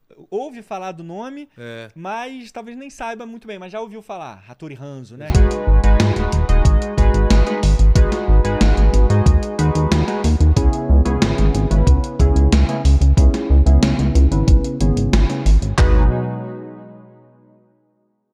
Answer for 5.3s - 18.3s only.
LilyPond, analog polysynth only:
\new Staff \with { instrumentName = "Analog polysynth" } { \time 4/4 \key gis \minor \tempo 4 = 92 <gis dis' fis' gis' b'>8. <gis dis' fis' gis' b'>4 <gis dis' fis' gis' dis''>8. <gis dis' fis' gis' b'>8. <gis dis' fis' gis' b'>16 r8 | <gis dis' fis' gis' b'>8. <gis dis' fis' gis' b'>4 <gis dis' fis' gis' dis''>8. <gis dis' fis' gis' b'>8. <gis dis' fis' gis' b'>16 r8 | <cis b cis' e' gis'>8. <cis b cis' e' gis'>4 <cis b cis' e' b'>8. <cis b cis' e' gis'>8. <cis b cis' e' gis'>16 r8 | <cis b cis' e' gis'>8. <cis b cis' e' gis'>4 <cis b cis' e' b'>8. <cis b cis' e' gis'>8. <cis b cis' e' gis'>16 r8 |
<dis' fis' gis' b'>8 r2. r8 | }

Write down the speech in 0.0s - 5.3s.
ouve falar do nome, É. mas talvez nem saiba muito bem, mas já ouviu falar, Hattori Hanzo, né?